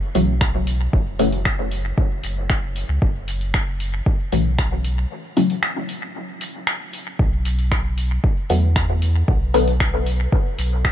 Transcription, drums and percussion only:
0.15 open hi-hat
0.41 finger snap, kick
0.67 open hi-hat
0.93 kick
1.19 open hi-hat
1.32 open hi-hat
1.45 finger snap, kick
1.71 open hi-hat
1.98 kick
2.24 open hi-hat
2.50 finger snap, kick
2.76 open hi-hat
3.02 kick
3.28 open hi-hat
3.41 open hi-hat
3.54 finger snap, kick
3.80 open hi-hat
4.06 kick
4.32 open hi-hat
4.58 finger snap, kick
4.85 open hi-hat
5.37 open hi-hat
5.50 open hi-hat
5.63 finger snap
5.89 open hi-hat
6.41 open hi-hat
6.67 finger snap
6.93 open hi-hat
7.19 kick
7.45 open hi-hat
7.59 open hi-hat
7.72 finger snap, kick
7.98 open hi-hat
8.24 kick
8.50 open hi-hat
8.76 finger snap, kick
9.02 open hi-hat
9.28 kick
9.54 open hi-hat
9.68 open hi-hat
9.80 finger snap, kick
10.06 open hi-hat
10.32 kick
10.59 open hi-hat
10.85 finger snap, kick

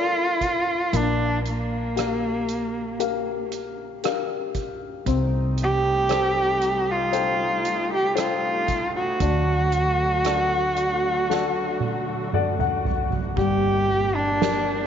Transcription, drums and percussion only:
0.41 kick, closed hi-hat
0.93 kick, closed hi-hat
1.46 closed hi-hat
1.97 cross-stick, closed hi-hat
2.49 closed hi-hat
3.00 closed hi-hat
3.52 closed hi-hat
4.04 cross-stick, closed hi-hat
4.55 kick, closed hi-hat
5.06 kick, closed hi-hat
5.58 closed hi-hat
6.09 cross-stick, closed hi-hat
6.62 closed hi-hat
7.13 closed hi-hat
7.65 closed hi-hat
8.17 cross-stick, closed hi-hat
8.68 kick, closed hi-hat
9.20 kick, closed hi-hat
9.72 closed hi-hat
10.25 cross-stick, closed hi-hat
10.77 closed hi-hat
11.30 snare
11.80 high tom
12.33 mid tom
12.59 mid tom
12.85 floor tom
13.11 floor tom
13.36 kick, ride
13.89 ride
14.40 snare, ride

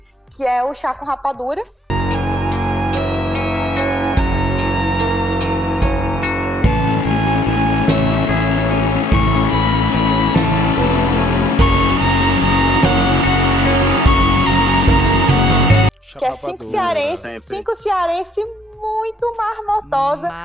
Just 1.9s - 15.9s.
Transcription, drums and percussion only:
2.11 closed hi-hat
2.52 closed hi-hat
2.93 closed hi-hat
3.35 closed hi-hat
3.76 closed hi-hat
4.17 kick, closed hi-hat
4.58 closed hi-hat
4.99 closed hi-hat
5.41 closed hi-hat
5.82 kick, closed hi-hat
6.23 closed hi-hat
6.64 kick, ride
7.05 ride
7.47 ride
7.88 snare, ride
8.30 ride
8.71 ride
9.12 kick, ride
9.53 ride
9.94 ride
10.36 snare, ride
10.77 ride
11.18 ride
11.58 kick, crash
12.00 ride
12.42 ride
12.83 snare, ride
13.25 ride
13.65 ride
14.06 kick
14.88 kick
15.28 high tom
15.49 snare
15.70 mid tom

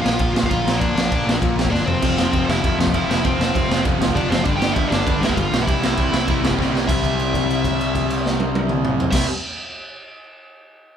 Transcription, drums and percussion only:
0.06 snare
0.19 kick, ride
0.36 snare
0.43 kick
0.51 kick, ride
0.68 snare
0.81 kick, ride
0.98 snare
1.12 kick, ride
1.29 snare
1.42 kick, ride
1.59 snare
1.65 kick
1.73 kick, snare
1.88 floor tom
2.02 kick, ride, crash
2.18 snare
2.33 kick, ride
2.50 snare
2.64 kick, ride
2.81 snare
2.87 kick
2.94 kick, ride
3.11 snare
3.24 kick, ride
3.41 snare
3.55 kick, ride
3.72 snare
3.85 kick, ride
4.02 snare
4.08 kick
4.16 kick, ride
4.32 snare
4.45 kick, ride
4.62 snare
4.76 kick, ride
4.92 snare
5.07 kick, ride
5.23 snare
5.29 kick
5.37 kick, ride
5.54 snare
5.68 kick, ride
5.84 snare
5.97 kick, ride
6.14 snare
6.28 kick, ride
6.45 snare
6.51 kick
6.59 kick, snare
6.76 snare
6.89 kick, crash
7.04 kick, crash
7.19 crash
7.34 kick, crash
7.50 crash
7.64 kick, crash
7.81 crash
7.95 kick, crash
8.10 crash
8.26 snare
8.40 high tom
8.55 high tom
8.69 mid tom
8.85 mid tom
9.00 floor tom
9.12 kick, snare, crash

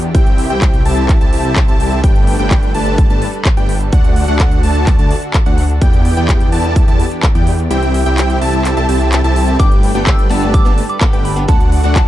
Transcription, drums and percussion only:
0.03 closed hi-hat
0.15 kick, closed hi-hat
0.26 closed hi-hat
0.38 open hi-hat
0.62 kick, clap, closed hi-hat
0.74 closed hi-hat
0.85 open hi-hat
0.97 closed hi-hat
1.09 kick, clap, closed hi-hat
1.21 closed hi-hat
1.33 open hi-hat
1.45 closed hi-hat
1.56 kick, clap, closed hi-hat
1.68 closed hi-hat
1.80 open hi-hat
1.92 closed hi-hat
2.04 kick, closed hi-hat
2.16 closed hi-hat
2.27 open hi-hat
2.39 closed hi-hat
2.51 kick, clap, closed hi-hat
2.63 closed hi-hat
2.74 open hi-hat
2.86 closed hi-hat
2.98 kick, closed hi-hat
3.10 closed hi-hat
3.22 open hi-hat
3.33 closed hi-hat
3.45 kick, clap, closed hi-hat
3.57 closed hi-hat
3.69 open hi-hat
3.81 closed hi-hat
3.92 kick, closed hi-hat
4.04 closed hi-hat
4.16 open hi-hat
4.28 closed hi-hat
4.39 kick, clap, closed hi-hat
4.51 closed hi-hat
4.63 open hi-hat
4.75 closed hi-hat
4.87 kick, clap, closed hi-hat
4.99 closed hi-hat
5.11 open hi-hat
5.22 closed hi-hat
5.34 kick, clap, closed hi-hat
5.46 closed hi-hat
5.58 open hi-hat
5.70 closed hi-hat
5.82 kick, closed hi-hat
5.93 closed hi-hat
6.05 open hi-hat
6.17 closed hi-hat
6.28 kick, clap, closed hi-hat
6.40 closed hi-hat
6.52 open hi-hat
6.64 closed hi-hat
6.76 kick, closed hi-hat
6.88 closed hi-hat
7.00 open hi-hat
7.11 closed hi-hat
7.23 kick, clap, closed hi-hat
7.35 closed hi-hat
7.47 open hi-hat
7.59 closed hi-hat
7.71 closed hi-hat
7.83 closed hi-hat
7.94 open hi-hat
8.06 closed hi-hat
8.18 clap, closed hi-hat
8.30 closed hi-hat
8.42 open hi-hat
8.65 clap, closed hi-hat
8.77 closed hi-hat
8.89 open hi-hat
9.01 closed hi-hat
9.12 clap, closed hi-hat
9.24 closed hi-hat
9.36 open hi-hat
9.48 closed hi-hat
9.60 kick, closed hi-hat
9.72 closed hi-hat
9.83 open hi-hat
10.07 kick, clap, closed hi-hat
10.19 closed hi-hat
10.31 open hi-hat
10.42 closed hi-hat
10.54 kick, closed hi-hat
10.66 closed hi-hat
10.78 open hi-hat
10.90 closed hi-hat
11.01 kick, clap, closed hi-hat
11.13 closed hi-hat
11.25 open hi-hat
11.37 closed hi-hat
11.49 kick, closed hi-hat
11.60 closed hi-hat
11.72 open hi-hat
11.84 closed hi-hat
11.96 kick, clap, closed hi-hat

